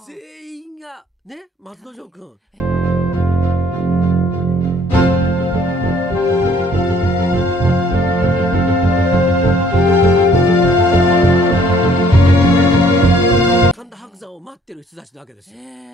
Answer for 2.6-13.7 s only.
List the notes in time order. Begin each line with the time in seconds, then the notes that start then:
Already playing: F1 F2 C3 F3 C4 F4 C5
2.83 C4 F4 F5
3.12 F1 F2 C4 F4 F5
3.42 C4 F4 F5
3.71 F1 F2 C4 F4 F5
4.02 C4 F4 F5
4.31 F1 F2 C4 F4 F5
4.61 C4 F4 F5
4.91 F1 F2 F3 C4 F4 A4 C5 F5 A5
5.08 F2 A4
5.22 F1 F2 F4
5.37 F2 A4
5.52 F1 F2 A4 D5
5.68 F2 F4
5.83 F1 F2 A4
6.10 F1 F2 G4 C5 G5
6.15 F4
6.28 F2 A4
6.42 F1 F2 A4 A#4
6.58 F2 F4
6.71 F1 F2 F4 A4 F5
6.88 F2 A4
7.02 F1 F2 F4 A#4
7.17 F2 A4
7.32 F1 F2 A4 C5
7.48 F2 F4
7.61 F1 F2 A4
7.92 F1 F2 A3 F4 A4 D5
8.07 F2 A4
8.23 F1 F2 A4 C5
8.37 F2 F4
8.52 F1 F2 C4 A4 C5
8.67 F2 A4
8.82 F1 F2 F4 D5
8.96 F2 A4
9.12 F1 F2 A4 C5
9.26 F2 F4
9.42 F1 F2 A4
9.71 F1 F2 F4 G4 A4 G5
9.87 F2 A4
10.03 F1 F2 A4
10.17 F2 F4
10.31 F1 F2 F3 A3 C4 F4 A4 D5 F5
10.46 F2 A4
10.61 F1 F2 F4 C5
10.76 F2 A4
10.92 F1 F2 A4 D5
11.07 F2 F4
11.22 F1 F2 A4
11.51 F1 F2 A3 F4 A4 C5
11.68 F2 A4
11.83 F1 F2 A4
11.97 F2 F4
12.11 F1 F2 F3 A#3 C#4 A#4 C#5 F5
12.27 F2 A#4
12.42 F1 F2 F4 A4
12.57 F2 A#4
12.72 F1 F2 A#4
12.88 F2 F4
13.02 F1 F2 F4 A#4 C#5 F5
13.32 F1 F2 F4 C5
13.47 F2 A#4
13.62 F1 F2 A#4